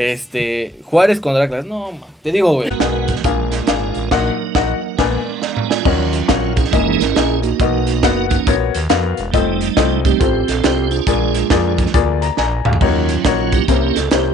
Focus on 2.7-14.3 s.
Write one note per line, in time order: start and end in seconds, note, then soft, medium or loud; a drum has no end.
2.70 3.04 G#2 medium
2.70 3.22 G#3 medium
2.70 3.22 B3 medium
2.70 3.22 F#4 medium
2.70 3.24 A#4 medium
2.80 3.17 B1 medium
2.80 3.11 B3 medium
2.80 3.11 G#4 medium
2.80 3.11 A#4 medium
2.80 3.11 F#5 medium
2.80 snare medium
2.80 closed hi-hat medium
3.08 kick medium
3.08 closed hi-hat medium
3.16 snare soft
3.24 3.61 A#1 loud
3.24 3.92 A#2 medium
3.24 4.10 G#3 medium
3.24 4.10 D4 medium
3.24 3.55 D4 medium
3.24 4.10 F4 medium
3.24 3.55 G#4 medium
3.24 4.10 A#4 medium
3.24 3.55 A#4 medium
3.24 3.55 F5 medium
3.24 kick loud
3.24 closed hi-hat medium
3.52 snare soft
3.52 closed hi-hat medium
3.67 3.92 G#1 loud
3.67 3.98 D4 medium
3.67 3.98 G#4 medium
3.67 3.98 A#4 medium
3.67 3.99 F5 medium
3.67 snare loud
3.67 closed hi-hat medium
3.95 4.09 A1 medium
3.95 closed hi-hat soft
4.11 4.30 A#1 loud
4.11 4.30 A#2 medium
4.11 4.97 F#3 medium
4.11 4.97 A#3 medium
4.11 4.97 D#4 medium
4.11 4.31 D#4 medium
4.11 4.30 F#4 medium
4.11 4.30 A#4 medium
4.11 4.54 A#4 medium
4.11 4.31 F#5 medium
4.11 kick medium
4.11 snare medium
4.11 crash medium
4.55 4.74 A#1 loud
4.55 4.74 D#4 medium
4.55 4.74 F#4 medium
4.55 4.82 F#4 medium
4.55 4.74 A#4 medium
4.55 4.82 D#5 medium
4.55 4.74 F#5 medium
4.55 kick medium
4.55 snare medium
4.82 4.96 A#4 medium
4.82 5.24 F#5 medium
4.97 5.18 A#1 loud
4.97 5.18 A#2 medium
4.97 5.83 G#3 medium
4.97 5.83 B3 medium
4.97 5.83 D4 medium
4.97 5.18 D4 medium
4.97 5.40 A#4 medium
4.97 5.18 A#4 medium
4.97 5.18 B4 medium
4.97 5.18 G#5 medium
4.97 kick medium
4.97 snare medium
4.97 crash medium
5.26 5.40 D5 medium
5.41 5.68 D5 soft
5.41 5.67 F5 medium
5.41 5.68 A#5 medium
5.41 snare soft
5.57 mid tom medium
5.69 5.85 F4 medium
5.69 6.11 D5 medium
5.69 5.84 G#5 medium
5.69 snare medium
5.85 6.22 D#2 loud
5.85 6.53 D#3 medium
5.85 6.53 F#3 medium
5.85 6.53 C#4 medium
5.85 6.16 C#4 medium
5.85 6.53 F4 medium
5.85 6.16 F#4 medium
5.85 6.16 A#4 medium
5.85 6.16 D#5 medium
5.85 kick loud
5.85 crash medium
6.13 closed hi-hat medium
6.28 6.66 A#1 medium
6.28 6.59 C#4 medium
6.28 6.59 F#4 medium
6.28 6.59 A#4 medium
6.28 6.59 F5 medium
6.28 kick medium
6.28 snare loud
6.28 closed hi-hat medium
6.56 7.40 C#4 medium
6.56 7.40 E4 medium
6.56 7.01 G#4 loud
6.56 kick medium
6.56 closed hi-hat medium
6.65 snare soft
6.71 6.96 F#1 medium
6.71 7.04 E3 medium
6.71 7.05 G#3 soft
6.71 7.04 A#3 soft
6.71 7.03 A#3 medium
6.71 7.05 D#4 medium
6.71 7.03 E4 medium
6.71 7.03 G#4 medium
6.71 7.03 D#5 medium
6.71 kick loud
6.71 closed hi-hat medium
6.98 7.14 G#1 medium
6.98 7.15 A#4 loud
6.98 snare soft
6.98 closed hi-hat medium
7.14 7.53 A#1 loud
7.14 7.46 A#3 medium
7.14 7.46 E4 medium
7.14 7.41 G#4 medium
7.14 7.47 G#4 medium
7.14 7.47 D#5 medium
7.14 snare loud
7.14 closed hi-hat medium
7.43 8.26 A#3 medium
7.43 8.26 D#4 medium
7.43 8.26 F#4 medium
7.43 closed hi-hat medium
7.60 8.05 B1 loud
7.60 8.27 B2 medium
7.60 7.90 B3 medium
7.60 7.90 F#4 medium
7.60 7.90 A#4 medium
7.60 7.91 D#5 medium
7.60 kick loud
7.60 closed hi-hat medium
7.87 closed hi-hat medium
8.03 8.40 F#1 loud
8.03 8.34 B3 medium
8.03 8.33 F#4 medium
8.03 8.34 A#4 medium
8.03 8.34 F#5 medium
8.03 kick medium
8.03 snare loud
8.03 closed hi-hat medium
8.29 8.55 A#3 medium
8.29 8.56 C#4 medium
8.29 8.56 D#4 medium
8.29 kick medium
8.29 closed hi-hat medium
8.47 8.70 A#1 medium
8.47 8.77 B3 medium
8.47 8.77 F#4 medium
8.47 8.77 A#4 medium
8.47 8.77 C#5 medium
8.47 kick loud
8.47 closed hi-hat medium
8.75 8.88 D#2 medium
8.75 closed hi-hat medium
8.90 9.14 F2 loud
8.90 9.20 B3 medium
8.90 9.20 F#4 medium
8.90 9.20 A#4 medium
8.90 9.20 F5 loud
8.90 snare loud
8.90 closed hi-hat medium
9.17 9.31 E1 loud
9.17 closed hi-hat soft
9.32 9.70 F1 loud
9.32 10.00 G3 medium
9.32 10.00 A3 medium
9.32 9.64 C4 medium
9.32 10.01 D#4 medium
9.32 9.64 F4 medium
9.32 9.64 A4 medium
9.32 9.64 D#5 medium
9.32 kick loud
9.32 closed hi-hat medium
9.61 closed hi-hat medium
9.77 10.14 C2 loud
9.77 10.07 C4 medium
9.77 10.07 F4 medium
9.77 10.07 A4 medium
9.77 10.07 D#5 medium
9.77 kick medium
9.77 snare loud
9.77 closed hi-hat medium
10.05 10.19 G3 medium
10.05 10.19 A3 soft
10.05 10.88 C4 medium
10.05 10.19 D#4 medium
10.05 10.50 G4 medium
10.05 kick medium
10.05 closed hi-hat medium
10.20 10.44 A1 medium
10.20 10.50 C4 medium
10.20 10.50 F4 medium
10.20 10.50 A4 medium
10.20 10.51 C5 medium
10.20 kick loud
10.20 closed hi-hat medium
10.48 10.61 A#1 medium
10.48 10.64 A4 medium
10.48 snare soft
10.48 closed hi-hat medium
10.63 11.01 C2 medium
10.63 10.94 C4 medium
10.63 10.94 F4 medium
10.63 10.92 G4 loud
10.63 10.94 A4 medium
10.63 10.94 C5 medium
10.63 snare loud
10.63 closed hi-hat medium
10.91 11.06 D4 medium
10.91 11.07 F4 medium
10.91 11.74 G#4 loud
10.91 closed hi-hat soft
11.07 11.44 A#1 loud
11.07 11.74 A#2 medium
11.07 11.77 G#3 medium
11.07 11.37 A#3 medium
11.07 11.78 D4 medium
11.07 11.37 F4 medium
11.07 11.78 F4 medium
11.07 11.37 G#4 medium
11.07 11.37 D5 medium
11.07 kick medium
11.07 closed hi-hat medium
11.34 closed hi-hat medium
11.50 11.87 F2 medium
11.50 11.81 A#3 medium
11.50 11.81 F4 medium
11.50 11.81 G#4 medium
11.50 11.81 D5 medium
11.50 kick medium
11.50 snare loud
11.50 closed hi-hat medium
11.78 11.92 G#3 medium
11.78 11.93 D4 soft
11.78 11.93 F4 medium
11.78 kick medium
11.78 closed hi-hat medium
11.86 snare soft
11.94 12.31 D2 loud
11.94 12.24 A#3 medium
11.94 12.24 F4 medium
11.94 12.24 G#4 medium
11.94 12.24 D5 medium
11.94 kick loud
11.94 closed hi-hat medium
12.22 12.36 A#5 medium
12.22 closed hi-hat medium
12.37 12.61 A#1 loud
12.37 12.64 D5 medium
12.37 12.64 G#5 medium
12.37 12.64 A#5 medium
12.37 snare medium
12.65 12.79 D2 loud
12.65 13.07 G#4 medium
12.65 12.80 F5 medium
12.65 mid tom medium
12.73 floor tom medium
12.81 13.18 D#2 loud
12.81 13.48 D#3 medium
12.81 13.63 F#3 medium
12.81 13.12 A#3 medium
12.81 13.64 C#4 medium
12.81 13.12 D#4 medium
12.81 13.64 F4 medium
12.81 13.12 F#4 medium
12.81 13.12 C#5 medium
12.81 kick loud
12.81 crash medium
13.09 closed hi-hat medium
13.24 13.61 A#1 medium
13.24 13.55 A#3 medium
13.24 13.55 D#4 medium
13.24 13.55 F#4 medium
13.24 13.55 C#5 medium
13.24 kick medium
13.24 snare loud
13.24 closed hi-hat medium
13.52 13.67 A#3 medium
13.52 13.67 E4 medium
13.52 13.97 G4 loud
13.52 kick medium
13.52 closed hi-hat medium
13.68 13.92 C2 loud
13.68 14.34 C3 medium
13.68 14.00 A#3 medium
13.68 13.98 A#3 medium
13.68 14.00 C#4 soft
13.68 13.98 C#4 medium
13.68 14.00 E4 medium
13.68 13.98 E4 medium
13.68 13.98 C5 medium
13.68 kick loud
13.68 closed hi-hat loud
13.96 14.09 C#2 medium
13.96 14.10 A4 loud
13.96 snare soft
13.96 closed hi-hat medium
14.11 14.34 C2 medium
14.11 14.34 A#3 medium
14.11 14.34 C#4 medium
14.11 14.34 E4 medium
14.11 14.34 G4 medium
14.11 14.34 C5 medium
14.11 snare loud
14.11 closed hi-hat medium